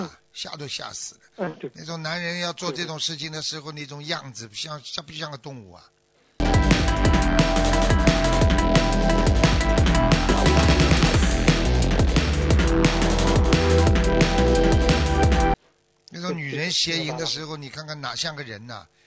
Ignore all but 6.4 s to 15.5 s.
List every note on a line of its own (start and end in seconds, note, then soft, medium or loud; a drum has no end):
6.40 6.52 E1 loud
6.40 11.10 G3 medium
6.40 11.10 D4 medium
6.40 11.12 E5 medium
6.40 11.14 G5 medium
6.45 snare soft
6.45 closed hi-hat soft
6.54 7.04 G1 loud
6.54 6.64 E4 medium
6.54 kick loud
6.54 closed hi-hat medium
6.62 snare medium
6.71 snare loud
6.71 closed hi-hat medium
6.79 kick medium
6.88 6.94 E4 medium
6.88 closed hi-hat medium
6.96 closed hi-hat soft
7.05 7.55 E1 loud
7.05 7.15 E4 loud
7.05 kick loud
7.05 closed hi-hat medium
7.14 snare medium
7.22 closed hi-hat medium
7.39 7.49 E4 medium
7.39 snare loud
7.39 closed hi-hat medium
7.48 snare soft
7.56 8.40 F1 loud
7.56 snare loud
7.56 snare medium
7.56 closed hi-hat medium
7.56 open hi-hat medium
7.65 snare loud
7.65 closed hi-hat medium
7.73 7.79 E4 medium
7.73 snare loud
7.73 closed hi-hat medium
7.82 snare loud
7.82 snare soft
7.82 closed hi-hat medium
7.90 8.00 E4 loud
7.90 kick loud
7.90 closed hi-hat medium
7.99 snare soft
8.07 snare loud
8.07 closed hi-hat medium
8.16 snare medium
8.24 8.35 E4 medium
8.24 snare loud
8.24 closed hi-hat medium
8.33 snare loud
8.33 closed hi-hat medium
8.41 9.25 E1 loud
8.41 kick loud
8.41 closed hi-hat medium
8.50 snare medium
8.58 8.64 E4 medium
8.58 closed hi-hat loud
8.58 closed hi-hat medium
8.75 8.86 E4 loud
8.75 snare loud
8.75 closed hi-hat medium
8.84 closed hi-hat soft
8.92 closed hi-hat loud
8.92 closed hi-hat medium
9.01 snare soft
9.09 9.20 E4 medium
9.09 closed hi-hat medium
9.18 snare soft
9.18 closed hi-hat soft
9.27 9.76 G1 loud
9.27 kick loud
9.27 closed hi-hat loud
9.27 closed hi-hat medium
9.35 snare medium
9.44 9.50 E4 medium
9.44 snare loud
9.44 closed hi-hat medium
9.52 kick medium
9.61 9.71 E4 loud
9.61 closed hi-hat loud
9.61 closed hi-hat medium
9.69 closed hi-hat soft
9.78 10.27 E1 loud
9.78 kick loud
9.78 closed hi-hat medium
9.86 snare medium
9.95 10.05 E4 medium
9.95 closed hi-hat loud
9.95 closed hi-hat medium
10.12 snare loud
10.12 closed hi-hat medium
10.20 snare soft
10.29 10.45 G1 loud
10.29 10.35 E4 medium
10.29 snare loud
10.29 snare medium
10.29 closed hi-hat medium
10.29 open hi-hat medium
10.37 snare loud
10.37 closed hi-hat medium
10.46 10.96 D2 loud
10.46 10.56 E4 loud
10.46 snare medium
10.46 snare loud
10.46 closed hi-hat medium
10.54 snare medium
10.54 closed hi-hat soft
10.63 10.73 E4 loud
10.63 kick loud
10.63 closed hi-hat medium
10.68 snare medium
10.71 snare soft
10.80 10.86 E5 medium
10.80 snare medium
10.80 snare loud
10.80 closed hi-hat medium
10.88 kick medium
10.88 snare loud
10.88 closed hi-hat soft
10.97 11.13 F1 loud
10.97 closed hi-hat loud
10.97 closed hi-hat medium
11.03 snare loud
11.06 snare loud
11.06 closed hi-hat medium
11.14 11.64 E1 loud
11.14 15.54 G3 medium
11.14 15.54 E4 medium
11.14 15.54 B4 medium
11.14 kick loud
11.14 closed hi-hat medium
11.14 crash loud
11.22 snare medium
11.31 closed hi-hat medium
11.42 15.54 G4 medium
11.48 snare loud
11.48 closed hi-hat medium
11.57 closed hi-hat soft
11.65 11.81 B1 loud
11.65 closed hi-hat medium
11.70 15.54 B4 medium
11.70 snare soft
11.82 11.98 F1 loud
11.82 closed hi-hat loud
11.82 closed hi-hat medium
11.91 snare soft
11.91 closed hi-hat soft
11.99 12.15 F1 loud
11.99 kick loud
11.99 closed hi-hat medium
12.08 snare medium
12.16 12.66 D2 loud
12.16 snare loud
12.16 closed hi-hat medium
12.16 closed hi-hat loud
12.25 kick medium
12.33 closed hi-hat medium
12.33 open hi-hat medium
12.42 closed hi-hat soft
12.50 kick loud
12.50 closed hi-hat medium
12.57 15.54 G5 medium
12.57 snare medium
12.67 13.17 E1 loud
12.67 closed hi-hat medium
12.84 snare loud
12.84 closed hi-hat medium
12.84 closed hi-hat loud
12.93 snare soft
13.02 snare loud
13.02 snare medium
13.02 closed hi-hat medium
13.10 snare loud
13.10 closed hi-hat medium
13.19 13.34 F1 loud
13.19 snare loud
13.19 closed hi-hat medium
13.27 snare loud
13.27 snare soft
13.27 closed hi-hat medium
13.36 13.51 E1 loud
13.36 kick loud
13.36 closed hi-hat medium
13.44 snare soft
13.53 13.85 E2 loud
13.53 snare loud
13.53 closed hi-hat medium
13.61 snare medium
13.70 snare loud
13.70 closed hi-hat medium
13.70 open hi-hat medium
13.78 snare loud
13.78 closed hi-hat medium
13.87 14.37 E1 loud
13.87 kick loud
13.87 closed hi-hat medium
13.95 snare medium
14.04 closed hi-hat medium
14.21 snare loud
14.21 closed hi-hat medium
14.30 closed hi-hat soft
14.38 14.54 B1 loud
14.38 snare medium
14.38 closed hi-hat medium
14.47 snare soft
14.55 14.71 F1 loud
14.55 closed hi-hat medium
14.64 snare soft
14.64 closed hi-hat soft
14.72 14.88 F1 loud
14.72 kick loud
14.72 closed hi-hat medium
14.81 snare medium
14.89 15.39 D2 loud
14.89 snare loud
14.89 closed hi-hat medium
14.98 kick medium
15.06 closed hi-hat medium
15.06 open hi-hat medium
15.15 closed hi-hat soft
15.23 kick loud
15.23 closed hi-hat medium
15.32 snare medium
15.40 15.54 E1 loud
15.40 closed hi-hat medium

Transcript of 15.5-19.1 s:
那种 女人邪淫的时候，你看看哪像个人呐、